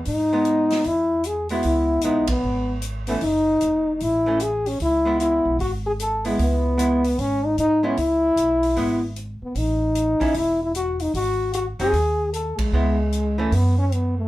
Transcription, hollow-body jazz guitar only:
X:1
M:4/4
L:1/8
Q:"Swing" 1/4=151
K:C#m
V:1 name="Hollow-body jazz guitar"
z [G,B,]3 z3 [G,B,E]- | [G,B,E]2 [G,B,E] z4 [E,A,C] | z4 z [E,A,C] z2 | z [G,B,E]3 z3 [G,B,E]- |
[G,B,E]2 [G,B,E] z4 [G,B,E] | z4 [G,B,E] z3 | z3 [=G,CE] z4 | z3 [F,^B,D] z4 |
[G,B,E] z2 [E,A,C] z4 |]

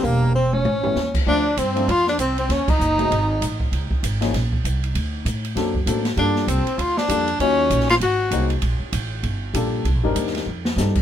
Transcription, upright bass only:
X:1
M:4/4
L:1/8
Q:"Swing" 1/4=196
K:Dphr
V:1 name="Upright bass" clef=bass
=E,,,4 A,,,2 _E,,2 | D,,2 G,,2 F,,2 C,,2 | E,, z _G,,,2 _A,,,2 =A,,,2 | _D,, z _A,,,2 B,,,2 C,,2 |
D,,2 A,,2 ^F,,2 A,,2 | G,,2 C,, z D,,2 F,,2 | E,,2 B,,,2 _A,,,2 C,,2 | B,,, z A,,,2 G,,,2 B,,,2 |
(3C,, B,,, G,,, E,,2 F,,2 G,,2 |]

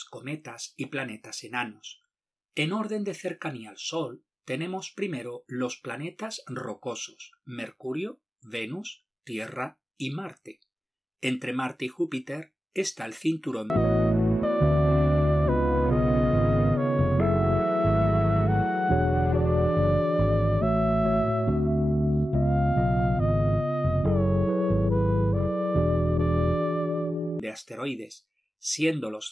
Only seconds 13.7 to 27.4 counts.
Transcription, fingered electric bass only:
X:1
M:4/4
L:1/16
Q:"Swing 16ths" 1/4=70
K:C#m
V:1 name="Fingered electric bass" clef=bass
A,,,3 z =D,,4 C,,2 B,,,2 G,,,2 z ^E,,, | F,,,2 z G,,,4 z E,,,4 F,,, z G,,,2 | A,,,3 z =D,,4 C,,2 B,,,2 G,,,2 z ^E,,, | F,,,2 z G,,,4 z E,,,4 z4 |]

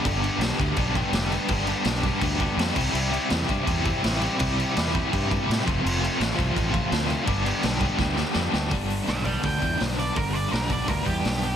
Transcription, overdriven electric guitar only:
X:1
M:4/4
L:1/8
Q:1/4=166
K:Gmix
V:1 name="Overdriven electric guitar"
[G,,D,G,B,DG] [G,,D,G,B,DG] [G,,D,G,B,DG] [G,,D,G,B,DG] [G,,D,G,B,DG] [G,,D,G,B,DG] [G,,D,G,B,DG] [G,,D,G,B,DG] | [G,,D,G,B,DG] [G,,D,G,B,DG] [G,,D,G,B,DG] [G,,D,G,B,DG] [G,,D,G,B,DG] [G,,D,G,B,DG] [G,,D,G,B,DG] [C,G,CEG] | [C,G,CEG] [C,G,CEG] [C,G,CEG] [C,G,CEG] [C,G,CEG] [C,G,CEG] [C,G,CEG] [C,G,CEG] | [C,G,CEG] [C,G,CEG] [C,G,CEG] [C,G,CEG] [C,G,CEG] [C,G,CEG] [C,G,CEG] [F,,C,F,A,CF] |
[F,,C,F,A,CF] [F,,C,F,A,CF] [F,,C,F,A,CF] [F,,C,F,A,CF] [F,,C,F,A,CF] [F,,C,F,A,CF] [F,,C,F,A,CF] [F,,C,F,A,CF] | [G,,D,G,B,DG] [G,,D,G,B,DG] [G,,D,G,B,DG] [G,,D,G,B,DG] [G,,D,G,B,DG] [G,,D,G,B,DG] [G,,D,G,B,DG] [G,,D,G,B,DG] | [G,,D,G,B,D] [G,B,D] [D,G,B,D] [G,,D,G,B,D] [D,G,B,D] [G,,D,G,B,D] [D,G,B,D] [G,B,D] | [G,,D,G,B,D] [G,B,D] [D,G,B,D] [G,,D,G,B,D] [D,G,B,D] [G,,D,G,B,D] [D,G,B,D] [G,B,D] |]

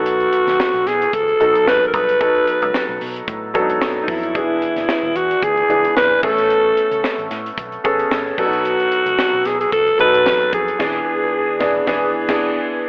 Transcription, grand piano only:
X:1
M:4/4
L:1/16
Q:"Swing 16ths" 1/4=112
K:Bdor
V:1 name="Grand piano"
[F,B,^DA]4 z6 [F,B,DA]4 z2 | [F,B,^DA]4- [F,B,DA] z4 z [F,B,=D^DA]4 z2 | [E,B,DG]4- [E,B,DG] z4 z [E,B,DG]4 [A,B,CA]2- | [A,B,CA]4 z6 [B,CGA]4 [F,B,D^DA]2- |
[F,B,D^DA]4 z6 [F,B,DA]4 z2 | [E,B,DG]2 z4 [E,B,DG]2 [E,B,DG]2 z [E,B,DG]2 z3 |]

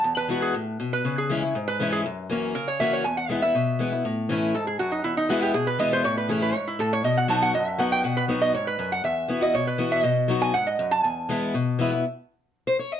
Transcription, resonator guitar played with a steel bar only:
X:1
M:4/4
L:1/16
Q:1/4=240
K:E
V:1 name="Resonator guitar played with a steel bar"
z2 B4 G2 z6 B2- | B2 G2 z6 B4 G2 | z8 ^A2 c2 e2 c2 | g2 f2 e2 e8- e z |
z8 A2 G2 F2 D2 | E2 D2 F2 =G2 ^G2 B2 d2 =c2 | c2 B2 G2 B2 c2 E2 A2 c2 | d2 f2 a2 f2 d2 e2 f2 =g2 |
f2 B2 z2 d2 c2 B4 f2 | e6 d2 c2 B4 e2 | d6 g2 f2 d4 a2 | g6 z8 z2 |
z16 |]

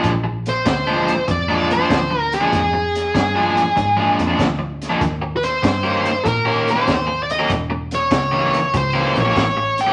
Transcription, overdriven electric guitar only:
X:1
M:4/4
L:1/16
Q:"Swing" 1/4=97
K:Bbmix
V:1 name="Overdriven electric guitar"
z4 z [B,,F,A,D] z3 [B,,F,A,D] z [B,,F,A,D] z3 [B,,F,A,D] | z4 z [B,,F,A,D] z3 [B,,F,A,D] z [B,,F,A,D] z3 [B,,F,A,D] | z4 z [E,B,_DG] z3 [E,B,DG] z [E,B,DG] z3 [E,B,DG] | z4 z [=E,B,^CG] z3 [E,B,CG] z [E,B,CG] z3 [E,B,CG] |]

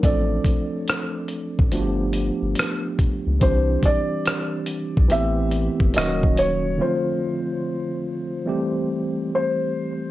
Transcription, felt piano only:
X:1
M:4/4
L:1/8
Q:"Swing 16ths" 1/4=71
K:C
V:1 name="Felt piano"
d6 z2 | c d3 e2 _e _d | c6 c2 |]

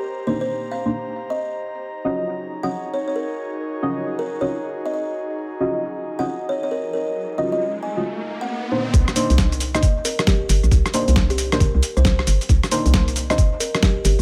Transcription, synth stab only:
X:1
M:4/4
L:1/16
Q:"Swing 16ths" 1/4=135
K:Cm
V:1 name="Synth stab"
z2 [B,DEc]4- [B,DEc] [B,DEc] z8 | z2 [_DF_Ge]4- [DFGe] [DFGe] z8 | z2 [_DF_Ge]4- [DFGe] [DFGe] z8 | z2 [_DF_Ge]4- [DFGe] [DFGe] z8 |
z2 [_DF_Ge]4- [DFGe] [DFGe] z6 [B,=DEc]2- | [B,DEc]2 [B,DEc]4- [B,DEc] [B,DEc] z8 | z2 [B,DEc]4- [B,DEc] [B,DEc] z8 | z2 [B,DEc]4- [B,DEc] [B,DEc] z8 |]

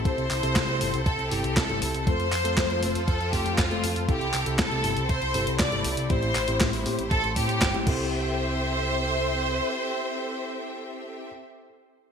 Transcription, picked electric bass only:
X:1
M:4/4
L:1/16
Q:1/4=119
K:C
V:1 name="Picked electric bass" clef=bass
C,, C,, C,, C,, C,, C,, G,,, C,, C,, C,, G,,, C,, C,, G,,, C,, C,, | F,, F,, F,, F,, F,, F,, F,,, F,, F,, F,, F,,, F,, F,, F,,, F,, F,, | C,, C,, C,, C,, C,, C,, G,,, C,, C,, C,, G,,, C,, C,, G,,, C,, C,, | A,,, A,,, A,,, A,,, A,,, A,,, A,, A,,, A,,, A,,, A,, A,, G,,, A,,, C,,2- |
C,,12 z4 | z16 |]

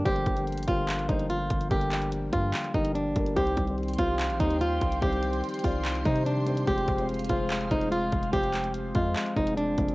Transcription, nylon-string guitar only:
X:1
M:4/4
L:1/8
Q:1/4=145
K:Gphr
V:1 name="Nylon-string guitar"
G2 z F2 E F2 | G2 z F2 E D2 | G2 z F2 E F2 | G2 z F2 E D2 |
G2 z F2 E F2 | G2 z F2 E D2 |]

